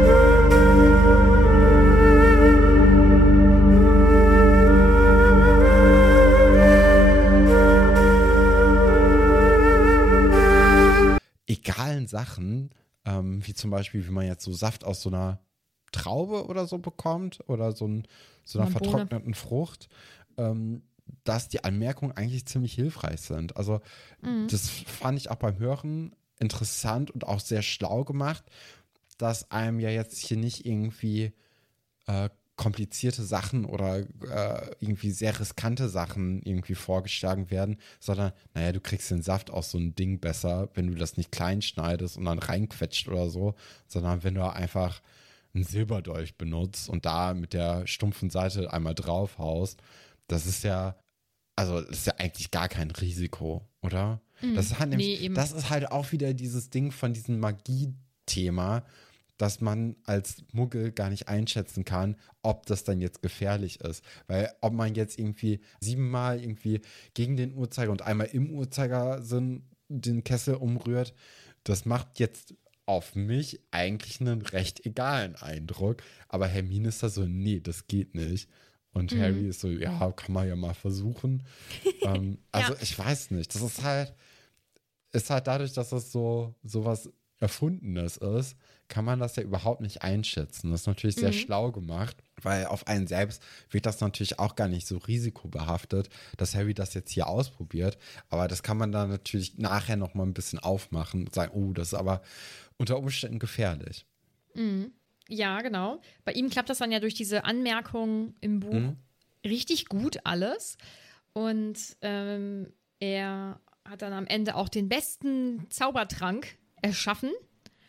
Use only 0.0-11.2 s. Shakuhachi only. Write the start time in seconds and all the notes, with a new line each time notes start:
0.04 A#4
0.50 A#4
1.44 A4
3.71 A4
4.67 A#4
5.61 C5
6.54 D5
7.48 A#4
7.95 A#4
8.87 A4
10.31 G4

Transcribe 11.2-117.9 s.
egalen Sachen, ähm, wie zum Beispiel, wie man jetzt so Saft aus so einer Traube oder so bekommt oder so, ein, so einer vertrockneten Frucht, ähm, dass die Anmerkungen eigentlich ziemlich hilfreich sind. Also mhm. das fand ich auch beim Hören interessant und auch sehr schlau gemacht, dass einem ja jetzt hier nicht irgendwie äh, komplizierte Sachen oder äh, irgendwie sehr riskante Sachen irgendwie vorgeschlagen werden, sondern, naja, du kriegst den Saft aus so einem Ding besser, wenn du das nicht klein schneidest und dann reinquetscht oder so, sondern wenn du einfach einen Silberdolch benutzt und da mit der stumpfen Seite einmal draufhaust, das ist ja, also das ist ja eigentlich gar kein Risiko, oder? Mhm. Das, hat nämlich, nee, das ist halt auch wieder dieses Ding von diesem Magie-Thema, dass man als Muggel gar nicht einschätzen kann, ob das dann jetzt gefährlich ist. Weil ob man jetzt irgendwie siebenmal irgendwie gegen den Uhrzeiger und einmal im Uhrzeigersinn den Kessel umrührt, das macht jetzt auf mich eigentlich einen recht egalen Eindruck. Aber Hermine ist da so, nee, das geht nicht. Und mhm. Harry ist so, ja, kann man ja mal versuchen. ähm, also ja. ich weiß nicht. Das ist halt, ist halt dadurch, dass das so sowas Erfundenes ist, kann man das ja überhaupt nicht einschätzen. Das ist natürlich sehr mhm. schlau gemacht, weil auf einen selbst wird das natürlich auch gar nicht so risikobehaftet, dass Harry das jetzt hier ausprobiert. Aber das kann man dann natürlich nachher noch mal ein bisschen aufmachen und sagen, oh, das ist aber unter Umständen gefährlich. Mhm. Ja, genau. Bei ihm klappt das dann ja durch diese Anmerkungen im Buch mhm. richtig gut alles. Und ähm, er hat dann am Ende auch den besten Zaubertrank erschaffen.